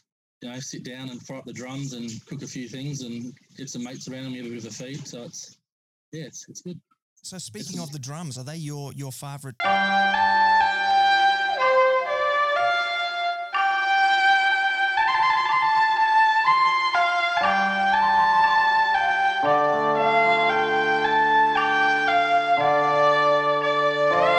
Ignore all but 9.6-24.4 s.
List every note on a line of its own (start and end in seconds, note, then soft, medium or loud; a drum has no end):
9.62 12.56 G3 medium
9.62 10.09 G5 medium
9.62 10.15 G5 medium
9.62 high woodblock medium
10.14 10.63 A5 medium
10.14 10.24 A5 medium
10.22 10.30 G5 medium
10.28 10.65 A5 medium
10.61 11.58 G5 loud
10.61 11.59 G5 medium
10.61 low woodblock soft
11.58 12.00 C5 medium
11.58 12.04 C5 medium
11.62 high woodblock soft
12.00 12.08 F5 soft
12.06 12.57 D5 medium
12.55 13.29 F5 medium
13.53 14.98 G5 loud
13.53 14.95 G5 medium
13.53 high woodblock medium
14.51 low woodblock soft
14.97 15.09 A5 medium
15.07 15.16 C6 medium
15.14 15.24 A5 medium
15.23 15.31 C6 medium
15.30 15.38 A5 medium
15.37 15.47 C6 medium
15.45 15.53 A5 medium
15.45 high woodblock soft
15.52 15.64 C6 medium
15.62 15.94 A5 medium
15.62 15.97 A5 medium
15.97 16.46 A5 medium
15.97 16.48 A5 loud
16.44 16.96 C6 medium
16.94 17.44 F5 medium
16.94 17.38 F5 medium
17.37 20.50 G3 medium
17.37 17.46 A5 medium
17.43 17.91 G5 medium
17.43 17.95 G5 medium
17.43 high woodblock medium
17.92 18.03 A5 medium
17.92 18.95 A5 medium
18.01 18.10 C6 medium
18.09 18.19 A5 medium
18.18 18.27 C6 medium
18.25 18.34 A5 medium
18.32 18.43 C6 medium
18.41 18.50 A5 medium
18.41 high woodblock soft
18.41 low woodblock soft
18.49 18.57 C6 medium
18.56 18.96 A5 medium
18.94 19.45 G5 medium
18.94 19.02 G5 medium
19.01 19.09 F5 medium
19.07 19.48 G5 medium
19.43 22.56 D3 medium
19.43 19.96 D5 medium
19.43 high woodblock soft
19.47 19.95 D5 medium
19.72 21.84 A3 soft
19.96 22.10 D4 soft
19.96 20.45 F5 medium
19.96 20.51 F5 medium
20.25 22.36 F4 soft
20.43 20.52 A5 medium
20.50 22.61 A4 soft
20.50 21.06 G5 medium
20.50 21.07 G5 medium
20.50 low woodblock soft
21.04 21.57 A5 medium
21.04 21.60 A5 medium
21.55 22.09 G5 medium
21.55 22.11 G5 medium
21.55 high woodblock medium
22.08 22.62 F5 medium
22.08 22.61 F5 medium
22.57 24.38 D3 medium
22.57 23.62 D5 medium
22.63 23.36 D5 medium
23.62 24.14 D5 medium
23.62 24.15 D5 medium
23.62 high woodblock soft
24.11 24.38 F3 medium
24.11 24.38 F5 medium
24.11 24.38 F5 loud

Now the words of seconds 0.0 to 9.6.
you know, sit down and fire up the drums and cook a few things and get some mates around and give a bit of a feed. So it's yeah, it's it's good. So speaking of the drums, are they your your favorite?